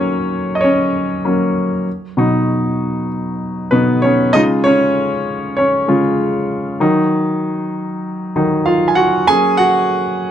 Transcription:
Already playing: F#3 A#3 C#4 C#5
0.55 D#5
0.61 C#4 C#5
1.25 F#3 A#3 C#4
2.17 B2 F#3 D#4
3.71 B2 F#3 B3 D#4 B4
4.02 C#4 C#5
4.33 C#3 G#3 D#4 F4 D#5
4.64 C#4 C#5
5.57 C#4 C#5
5.88 C#3 G#3 F4
6.80 D#3 F#3 D#4
8.36 D#3 F#3 D#4
8.66 F4 F5
8.88 G#5
8.95 F#4 F#5
9.27 F#3 A#3 C#4 G#4 G#5
9.57 F#4 F#5

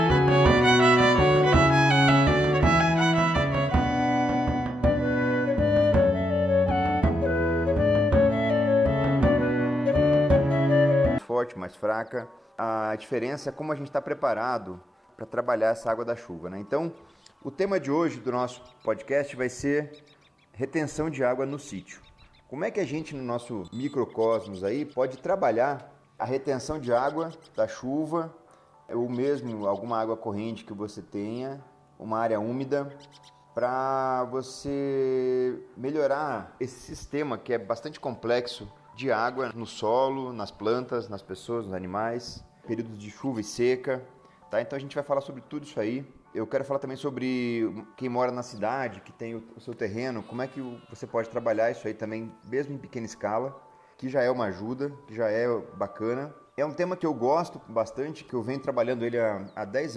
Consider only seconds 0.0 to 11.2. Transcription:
Already playing: E3 E4 G#5
0.09 C#3 F#4 B4, frame drum
0.28 C#5, frame drum
0.44 B2 D5 B5, frame drum
0.64 F#5
0.80 E5 B5
0.99 D5, frame drum
1.18 D3 F#4 C#5 F#5, frame drum
1.36 frame drum
1.45 B4
1.53 C#3 E4 E5 G#5, frame drum
1.73 G#5
1.90 C#4 F#5
2.08 E5, frame drum
2.27 D3 F#4 D5, frame drum
2.44 frame drum
2.54 C#5
2.62 E3 E4 E5 G#5, frame drum
2.80 G#5
2.98 F#5 B5
3.16 E5, frame drum
3.35 C#3 D5 E5, frame drum
3.53 C#5, frame drum
3.71 B2 D4 B4 F#5, frame drum
4.29 frame drum
4.47 frame drum
4.66 frame drum
4.82 B2 D4 B4 D5, frame drum
5.00 B4
5.46 C#5
5.56 G#2 D4 B4 D5, frame drum
5.76 frame drum
5.93 F#2 C#4 A4 C#5, frame drum
6.13 E5
6.30 D5
6.47 C#5
6.66 C#4 A4 F#5 G#5, frame drum
6.85 D4, frame drum
7.02 E2 E4 G#4 E5, frame drum
7.21 C#5
7.25 B4
7.66 C#5
7.76 G#2 D4 D5, frame drum
7.95 frame drum
8.11 A2 C#4 A4 C#5, frame drum
8.30 E5
8.49 D5
8.67 C#5
8.84 C#3 C#4 A4 E5, frame drum
9.04 frame drum
9.21 B2 D4 F#4 D5, frame drum
9.39 B4
9.85 C#5
9.92 D3 D4 F#4 D5, frame drum
10.13 frame drum
10.29 C#3 C#4 E4 C#5, frame drum
10.50 E5
10.69 D5
10.87 C#5 D5
11.02 B2 C#4 E4 E5, frame drum

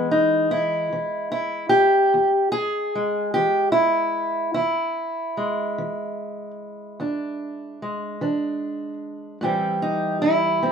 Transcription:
Already playing: E2 E3 G#3 B3
0.11 D#4
0.51 E4
0.93 E3
1.32 E4
1.69 G4
2.14 E2
2.52 G#4
2.95 G#3
3.34 E3 G4
3.72 E4
4.54 E2 E4
5.37 G#3
5.78 E3
7.00 E2 D4
7.82 G#3
8.21 E3 D4
9.41 A2 E3 G3 C4 G4
9.82 D#4
10.22 E4
10.63 E3 C4

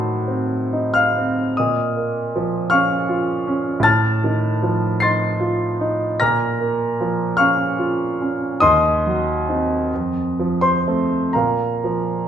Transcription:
Already playing: A2 D#3 F#3 C5 A5 C6
0.28 C4
0.73 D#4
0.94 F5 F6
1.18 C4
1.57 A#2 D#5 D#6
1.96 A#3
2.36 F3
2.70 C#4 F5 C#6 F6
3.09 F4
3.47 C#4
3.80 A2 A6
3.84 A5 F6
4.24 D#3
4.63 F3
5.00 D#4 C6 A6 C7
5.41 F4
5.81 D#4
6.20 A#2 A#5 F6 A#6
6.61 A#3
7.01 F3
7.37 C#4 F5 C#6 F6
7.79 F4
8.22 C#4
8.60 D#2 D#5 C6 D#6
9.06 F#3
9.49 C4 D#4
9.94 F2
10.40 F3
10.61 C5 C6
10.87 A3 C4
11.33 A#2 A#4 F5 A#5
11.84 F3

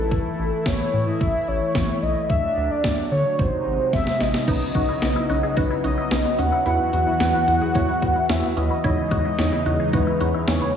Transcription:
Already playing: A1 E3 A3 E4 A4
0.11 A4, kick
0.39 A1
0.66 A1 C#5, kick, snare
0.93 A2
1.07 D#5
1.21 A1 E5, kick
1.48 A1 C#5
1.75 A1, kick, snare
2.02 B1 D#5
2.29 D2 F#3 D4 E5, kick
2.57 D2
2.71 D5
2.84 D2, kick, snare
3.11 D3 C#5
3.39 G#1 C3 G#3 D#4 C5, kick
3.66 G#1
3.93 G#1 E5, kick, snare
4.07 snare
4.20 A1 D#5, snare
4.34 snare
4.48 B1 C#3 F#3 B3 C#4 D#4 B4 D#5, kick, closed hi-hat, crash
4.75 B1 C#4 D#4 F#4 B4, kick, closed hi-hat
4.89 E4
5.02 B1 C#4 D#4 B4, snare, closed hi-hat
5.16 E4
5.29 B1 C#4 D#4 F#4 B4, closed hi-hat
5.43 G#4
5.57 B1 C#4 D#4 F#4 B4, kick, closed hi-hat
5.71 E4
5.84 B1 C#4 D#4 F#4 B4 D#5, closed hi-hat
5.98 E4
6.11 B1 C#4 D#4 B4, snare, closed hi-hat
6.25 B3
6.39 D#2 C#4 D#4 B4 F#5, closed hi-hat
6.52 E4
6.66 E2 E3 E4 F#4 B4 F#5, closed hi-hat
6.93 E2 E4 F#4 B4, closed hi-hat
7.07 E4
7.20 E2 E4 F#4 B4, snare, closed hi-hat
7.34 E4
7.48 E2 E4 F#4 B4, closed hi-hat
7.61 G#4
7.75 E2 E4 F#4 C#5, kick, closed hi-hat
7.89 E4
8.02 E2 E4 F#4 B4, kick, closed hi-hat
8.16 E4
8.29 E2 C#4 E4 F#4 B4 E5, snare, closed hi-hat
8.43 B3
8.57 D#2 C#4 E4 F#4 B4 D#5, closed hi-hat
8.70 E4
8.84 E2 C#3 E3 G#3 D#4 E4 C#5 D#5, kick, closed hi-hat
9.11 E2 D#4 E4 F#4 C#5, kick, closed hi-hat
9.25 E4
9.39 E2 D#4 E4 C#5, snare, closed hi-hat
9.52 E4
9.66 E2 D#4 E4 F#4 C#5, closed hi-hat
9.80 G#4
9.93 E2 D#4 E4 F#4 B4, kick, closed hi-hat
10.07 E4
10.21 E2 D#4 E4 F#4 C#5, closed hi-hat
10.34 E4
10.48 E2 C#4 D#4 E4 B4 C#5, snare, closed hi-hat
10.61 B3

